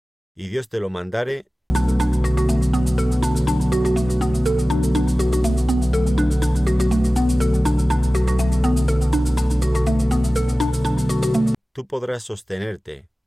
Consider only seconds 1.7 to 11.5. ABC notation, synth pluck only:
X:1
M:4/4
L:1/16
Q:"Swing 16ths" 1/4=122
K:Bm
V:1 name="Synth pluck"
D z D z F F A, z B, z A z D z D z | F F A, z B, z A z D z D z F F A, z | B, z A z D z D z F F A, z B, z A z | D z D z F F A, z B, z A z D z D z |
F F A, z B, z A z D z D z F F A, z |]